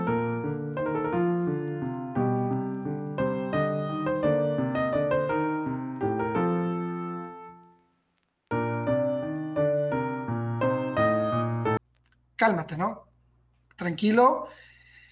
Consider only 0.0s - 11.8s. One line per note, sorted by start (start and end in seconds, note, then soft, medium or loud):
0.07 0.36 A#2 soft
0.07 2.13 A#3 soft
0.07 0.49 A#4 medium
0.43 0.72 D3 soft
0.77 1.07 D#3 soft
0.77 0.86 C5 medium
0.86 0.95 A#4 medium
0.95 1.04 A4 medium
1.04 1.13 A#4 medium
1.13 1.41 F3 soft
1.13 2.17 F4 medium
1.47 1.75 D3 soft
1.82 2.10 C3 soft
2.15 2.44 B2 medium
2.15 3.16 G3 soft
2.15 3.15 G4 medium
2.50 2.78 C3 soft
2.85 3.13 D3 soft
3.18 3.47 C3 soft
3.18 4.19 G3 soft
3.18 3.54 C5 medium
3.53 3.82 D3 soft
3.53 4.02 D#5 medium
3.89 4.17 D#3 soft
4.06 4.24 C5 medium
4.23 4.52 D3 medium
4.23 5.26 A#3 soft
4.23 4.76 D5 medium
4.58 4.87 C3 medium
4.75 4.94 D#5 medium
4.93 5.23 D3 soft
4.93 5.11 D5 medium
5.11 5.30 C5 medium
5.29 5.59 D#3 soft
5.29 6.34 D#4 soft
5.29 5.73 A#4 medium
5.66 5.95 C3 medium
6.01 6.31 A2 soft
6.01 6.19 G4 medium
6.19 6.37 A#4 medium
6.35 7.12 F3 soft
6.35 7.22 C4 soft
6.35 7.22 F4 soft
6.35 7.44 A4 medium
8.51 8.81 A#2 soft
8.51 9.55 D4 soft
8.51 8.88 A#4 medium
8.87 9.16 C3 soft
8.87 9.54 D5 medium
9.22 9.51 D#3 soft
9.56 9.86 D3 soft
9.56 10.59 D4 soft
9.56 9.89 D5 medium
9.92 10.21 C3 medium
9.92 10.59 A#4 medium
10.28 10.56 A#2 medium
10.61 10.91 C3 medium
10.61 11.63 D#4 soft
10.61 10.94 C5 medium
10.97 11.25 A2 medium
10.97 11.38 D#5 loud
11.32 11.60 A#2 medium
11.65 11.77 A2 medium
11.65 11.77 D#4 soft
11.65 11.77 A4 medium